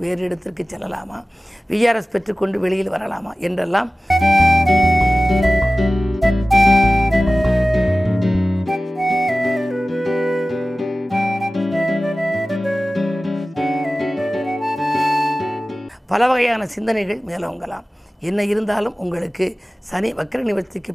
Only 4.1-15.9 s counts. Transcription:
Already playing: E2 E3
4.20 G3 D4 G5
4.39 E2 B2
4.66 G3 D4 F#4 F#5
4.83 E2
5.00 B1 E3
5.29 G3 D4 F#4
5.42 B1 E5
5.61 B1 B2
5.78 G3 D4 F#4
6.22 A1 A2 G3 C4 E4 E5
6.51 G3 C4 E4 G5
6.65 G3 C4 E4
6.83 A1 E3
7.11 G3 C4 E4 E5
7.25 A#1 D#5
7.44 B1 B2 F#3 A3 D#4
7.74 F#3 A3 D#4
7.87 F#2
8.05 F#2 A2
8.22 F#3 A3 D#4
8.34 F#2
8.66 E3 B3 D4 G4 G5
8.97 F#5
9.10 B3 D4 G4
9.27 B2 E5
9.43 B3 D4 G4
9.57 D5
9.71 B4
9.88 E3 B4
10.05 B3 D4 G4
10.49 B2 B3 D4 G4
10.78 B3 D4 G4
11.10 A2 G3 C#4 E4 G5
11.40 G5
11.54 G3 C#4 E4
11.72 E3 E5
11.88 G3 C#4 E4
12.02 D5
12.15 E5
12.34 A2
12.49 G3 C#4 E4 D5
12.64 C#5
12.95 E3 G3 C#4 E4
13.24 G3 C#4 E4
13.56 D3 C#4 F#4 A4 F#5
13.85 E5
13.99 C#4 F#4 A4
14.16 A2 D5
14.33 C#4 F#4 A4
14.45 F#5
14.60 A5
14.77 D3 A5
14.94 C#4 F#4 A4
15.39 A2 C#4 F#4 A4
15.69 C#4 F#4 A4

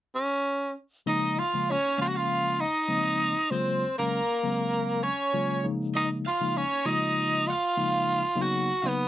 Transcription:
0.15 C#4
1.06 C#3 F3 G#3 A#3 D#4 D#5
1.39 F4 F5
1.54 C#3 F3 G#3 A#3 F4
1.70 C#4 C#5
1.85 A#3
1.98 C#3 F3 G#3 A#3 C#4 F4 F5
2.06 F#4 F#5
2.16 F4 F5
2.61 D#4 D#5
2.88 C#3 F3 G#3 A#3 C4
3.51 C#3 F#3 G#3 A#3 C4 F4 C5
3.98 C#3 F#3 G#3 A#3 C#4 A#4
4.31 A#3 C#4
4.43 C#3 F#3 G#3 A#3 C4
5.04 C#4 C#5
5.34 C#3 F#3 G#3 A#3 F4
5.63 C#3 F3 G#3 A#3 D#4
5.95 D#4 D#5
6.26 F4 F5
6.41 C#3 F3 G#3 A#3 D#4
6.57 C#4 C#5
6.72 A#3 D#4
6.85 C#3 F3 G#3 A#3 D#4 F4 D#5
7.48 F4 F5
7.77 C#3 F3 G#3 A#3 D#4
8.35 C#3 F#3 A#3 B3 D#4
8.41 F#4 F#5
8.83 C#3 F#3 A#3 B3 D#4
8.88 B3 B4

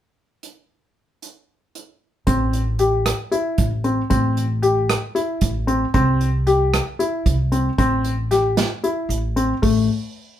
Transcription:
0.43 closed hi-hat
1.22 closed hi-hat
1.75 closed hi-hat
2.27 A1 C4, kick, closed hi-hat
2.53 closed hi-hat
2.79 G4, closed hi-hat
3.06 cross-stick, closed hi-hat
3.31 E4, closed hi-hat
3.58 A1, kick, closed hi-hat
3.84 C4, closed hi-hat
4.10 A1 C4, kick, closed hi-hat
4.37 closed hi-hat
4.62 G4, closed hi-hat
4.90 cross-stick, closed hi-hat
5.15 E4, closed hi-hat
5.41 A1, kick, closed hi-hat
5.67 C4, closed hi-hat
5.94 C2 C4, kick, closed hi-hat
6.21 closed hi-hat
6.47 G4, closed hi-hat
6.74 cross-stick, closed hi-hat
6.99 E4, closed hi-hat
7.26 C2, kick, closed hi-hat
7.52 C4, closed hi-hat
7.78 A1 C4, kick, closed hi-hat
8.04 closed hi-hat
8.31 G4, snare, closed hi-hat
8.57 snare, closed hi-hat
8.84 E4, closed hi-hat
9.09 A1, closed hi-hat
9.36 C4, closed hi-hat
9.62 A1 A3, kick, open hi-hat

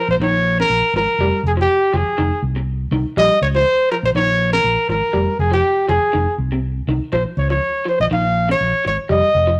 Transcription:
Already playing: F3
0.09 A#1 C5
0.20 A#1 D#3 C#5
0.60 C#3 A#4
0.70 A#1
0.94 G#1 F3 A#4
1.19 F1 G3
1.43 F1 G#4
1.57 F3
1.61 G4
1.93 F1 F3 G#4
2.06 muted fingered electric bass stroke
2.18 F1 D#3
2.42 C2
2.56 muted clean electric guitar stroke
2.92 C2 D#3
3.17 A#1 G3 D#5
3.42 C#2 C#5
3.55 F3 C5
3.92 F3 A#4
4.03 A#1 C5
4.15 A#1 D#3 C#5
4.53 C#3 A#4
4.64 A#1
4.89 G#1 F3 A#4
5.13 F1 G3
5.39 F1 G#4
5.51 F3 G4
5.88 F1 F3 G#4
6.13 F1 D#3
6.38 C2
6.52 C3
6.88 C2 D#3
7.13 A#1 F3 C5
7.37 C#2 C#5
7.50 F3 C#5
7.85 F3 C5
8.00 A#1 D#5
8.11 A#1 D#3 F5
8.49 C#3 C#5
8.61 A#1
8.85 G#1 C#5, muted clean electric guitar stroke
9.09 F1 G3 D#5
9.35 F1
9.47 F3

